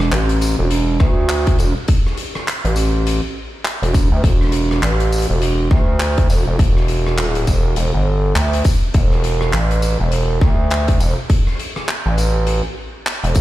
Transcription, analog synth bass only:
Already playing: E1
0.12 A1
0.59 E1
1.00 D2
1.59 E1
2.65 A1
3.82 E1
4.12 D2
4.24 E1
4.83 A1
5.30 E1
5.71 D2
6.30 E1
6.47 E1
6.59 E1
7.20 D#1
7.47 E1
7.77 E1
7.94 G1
8.36 D2
8.94 E1
9.53 A1
10.00 E1
10.41 D2
11.00 E1
12.06 A1
13.24 E1

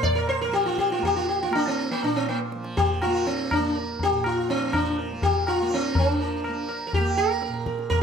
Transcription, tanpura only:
Already playing: A#2 F3 A#3
0.48 F3
0.99 A#3
1.50 A#3
2.03 A#2
2.55 F3
3.06 A#3
3.59 A#3
4.11 A#2
4.60 F3
5.12 A#3
5.62 A#3
5.96 F3
6.48 A#3
7.00 A#3
7.48 A#2

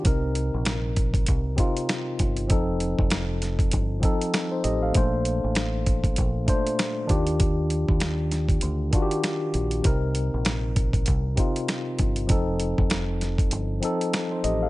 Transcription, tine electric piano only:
0.02 C3 C4 D#4
0.07 A#4
1.55 C3 C4 D#4
1.60 F4
2.47 F3 C4 D#4
2.52 A4
4.00 F3 C4 D#4
4.05 A4
4.51 D#4 C5
4.64 G4 D#5
4.82 A4 F5
4.93 A3 A#3 D4
4.97 C5
6.45 A#2 A3 D4
6.49 C5
7.06 D#3 D4 F4
7.11 G4
8.91 D#3 D4 F4
8.96 F#4
9.02 G4
9.82 C3 C4 D#4
9.86 A#4
11.35 C3 C4 D#4
11.40 F4
12.27 F3 C4 D#4
12.31 A4
13.80 F3 C4 D#4
13.85 A4
14.31 D#4 C5
14.44 G4 D#5
14.62 A4 F5

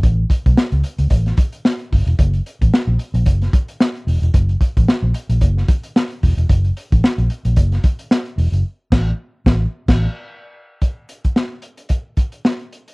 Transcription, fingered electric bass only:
0.03 A1
0.46 B1
0.72 C#2
0.99 C#2
1.11 A1
1.92 G1
2.06 E1
2.19 F#1
2.61 A1
2.87 A#1
3.14 A#1
3.26 F#1
4.07 E1
4.22 E1
4.34 F#1
4.77 A1
5.02 A#1
5.29 A#1
5.41 F#1
6.23 E1
6.37 E1
6.49 F#1
6.92 A1
7.18 A#1
7.45 A#1
7.57 F#1
8.38 E1
8.52 F#1
8.92 A1
9.46 A1
9.88 A1

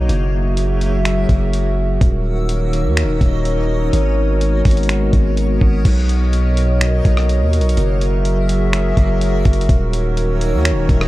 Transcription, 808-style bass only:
0.09 F#1
1.29 F#1
2.01 D#1
2.85 D#2
3.03 D#1
3.21 D#1
3.93 G#1
4.65 G#1
5.13 G#1
5.61 G#1
5.85 B1
7.05 B1
7.41 D#2
7.59 B1
7.77 F#1
8.97 F#1
9.45 F#1
9.69 D#1
10.53 D#2
10.71 D#1
10.89 D#1

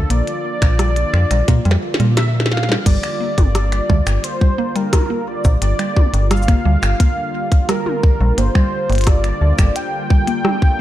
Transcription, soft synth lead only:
Already playing: A4
0.10 D5
2.18 E5
2.52 F5
2.86 D5
4.24 C5
4.76 A#4
5.28 D5
5.62 D5
6.31 F5
7.69 A#4
8.38 C5
9.07 D5
9.76 G5

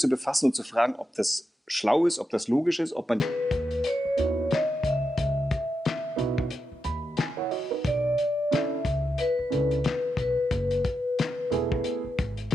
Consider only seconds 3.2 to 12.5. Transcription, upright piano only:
4.17 B3 D#4 E4 F#4
6.16 B3 D#4 E4 F#4
6.85 B5
7.17 G#5
7.37 E4 C#5 F#5
7.51 F#4 D#5
7.71 D#4 B4
8.51 C#4 D4 E4 A4
9.50 C#4 D4 E4 A4
11.50 A3 B3 E4 G#4

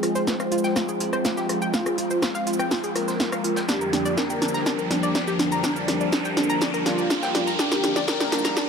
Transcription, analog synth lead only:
Already playing: G#4
0.27 C5
1.74 F4
2.96 A#4
3.69 G4
4.18 A#4
5.64 D4
6.86 F4
7.59 G4
8.08 A#4

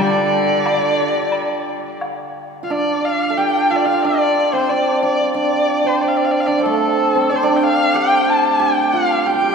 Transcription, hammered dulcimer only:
Already playing: D4 F4 G4 A4
2.63 F4
2.70 D4
3.30 A4
3.38 G4
3.71 F4
3.86 F4
4.04 D4
4.53 C4
4.70 D4
5.03 D4
5.34 D4
5.84 C4
6.48 D4
6.59 C4
6.65 A3
7.15 C4
7.31 D4
7.43 D4
7.94 G4
8.60 G4
8.93 F4
9.26 G4
9.34 G4
9.42 G4
9.49 G4

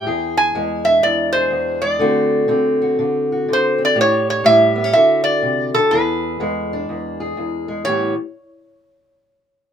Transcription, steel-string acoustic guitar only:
0.06 E2 G#4
0.55 E2 G#3
0.87 D4
1.03 E2
1.35 G#4
1.51 E2
1.82 G#3
1.99 D3 A3 C4 F#4
2.48 D3 C4
2.82 F#4
2.99 D3
3.32 F#4
3.48 D3
3.78 C4
3.95 A2 G4
4.44 A2 G3
4.75 B3
4.84 C#4
4.95 D3 F#4
5.42 C3
5.75 D3
5.92 E2 G#4
6.40 E2 G#3
6.73 D4
6.89 E2
7.20 G#4
7.37 E2
7.68 G#3
7.84 A2 E3 G3 B3 G4

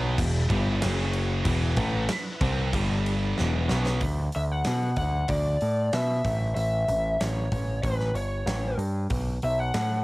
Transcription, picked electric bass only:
Already playing: B1
0.18 E1
0.50 G1
0.84 F#1
1.45 E1
1.77 A1
2.41 C2
2.73 G1
3.40 E1
3.71 B1
4.01 D2
4.36 D2
4.67 B2
4.97 D2
5.29 D2
5.62 A2
5.93 B2
6.24 A1
6.56 A1
6.88 A1
7.21 A1
7.52 A1
7.83 A1
8.14 G1
8.46 A1
8.78 G2
9.10 B1
9.43 B1
9.75 A2

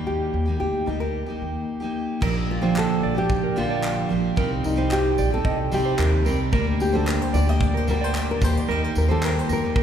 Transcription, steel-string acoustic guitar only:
Already playing: D#3 G3 A#3 D#4 G4
0.46 A#3 D#4 G4
0.86 G3 A#3 D#4 G4
1.26 A#3 D#4 G4
1.80 A#3 D#4 G4
2.21 F3 A#3 D4 G4
2.61 A#2 D3 F3 A#3 D4 G4
3.15 F3 A#3 D4 G4
3.56 A#2 D3 F3 A#3 D4 G4
4.09 F3 A#3 D4 G4
4.36 G3 C4 D#4 G4
4.76 C3 G3 C4 D#4 G4
5.30 C4 D#4 G4
5.71 C3 G3 C4 D#4 G4
6.25 G3 C4 D#4 G4
6.52 G3 A#3 D4 G4
6.92 D3 G3 A#3 D4 G4
7.46 A#3 D4 G4
7.87 D3 G3 A#3 D4 G4
8.41 G3 A#3 D#4 G4
8.68 G3 A#3 D#4 G4
9.09 D#3 G3 A#3 D#4 G4
9.62 A#3 D#4 G4

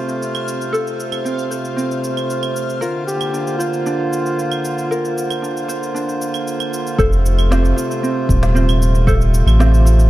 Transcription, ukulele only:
Already playing: C4 A4 C5
0.73 A4
1.25 C4
1.50 C5
1.76 C4
2.81 A#4
3.33 D4
3.59 C5
3.86 D4
4.91 A#4
5.42 D4
5.68 C5
5.95 D4
6.98 A4 C5
7.51 C4 F4 C5
7.77 F4
8.03 C4
8.55 C4 F4 C5
9.07 A4 C5
9.59 C4 F4 C5
9.85 F4

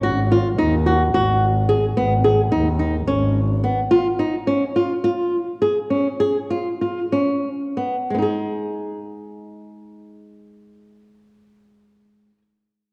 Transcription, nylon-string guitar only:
0.03 F#4
0.32 F4
0.58 D#4
0.86 F#4
1.14 F#4
1.69 G#4
1.97 B3
2.24 G#4
2.52 D#4
2.79 D#4
3.08 C#4
3.64 B3
3.91 F4
4.19 D#4
4.47 C#4
4.76 F4
5.04 F4
5.62 G#4
5.90 C#4
6.20 G#4
6.50 F4
6.81 F4
7.12 C#4
7.77 B3
8.10 G#3
8.14 B3 D#4
8.22 G#4

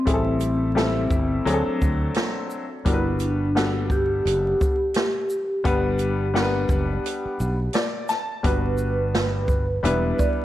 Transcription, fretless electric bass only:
0.07 A1
1.10 G1
1.46 D2
1.67 muted fretless electric bass stroke
1.81 D2
2.86 G1
4.26 F#1
5.65 G1
6.69 F#1
7.25 muted fretless electric bass stroke
7.40 B1
8.44 G1
9.84 E1

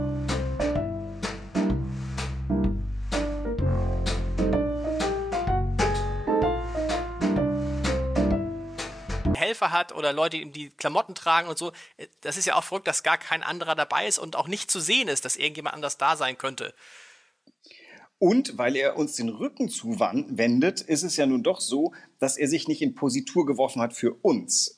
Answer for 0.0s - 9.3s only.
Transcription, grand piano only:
Already playing: D4 D5
0.29 C4 C5
0.60 D4 D5
0.75 E4 E5
1.55 G3 A#3 D4 E4
2.49 G3 A#3 D4 E4
3.13 D4 D5
3.45 A#3 A#4
3.61 C4 C5
4.38 G3 A3 C4 D#4
4.53 D4 D5
4.84 D#4 D#5
5.01 G4 G5
5.32 F4 F5
5.48 F#4 F#5
5.80 G#4 G#5
6.27 G#3 A3 C4 D#4 A4 A5
6.43 F4 F5
6.75 D#4 D#5
6.91 F4 F5
7.21 G3 A#3 D4 E4
7.37 D4 D5
7.85 C4 C5
8.16 G3 A#3 D4 E4 D5
8.32 E4 E5
9.25 G3 A#3 D4 E4

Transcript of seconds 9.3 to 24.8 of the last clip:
Helfer hat oder Leute, die ihm die Klamotten tragen und so. Das ist ja auch verrückt, dass gar kein anderer dabei ist und auch nicht zu sehen ist, dass irgendjemand anders da sein könnte. Und weil er uns den Rücken zuwendet, ist es ja nun doch so, dass er sich nicht in Positur geworfen hat für uns.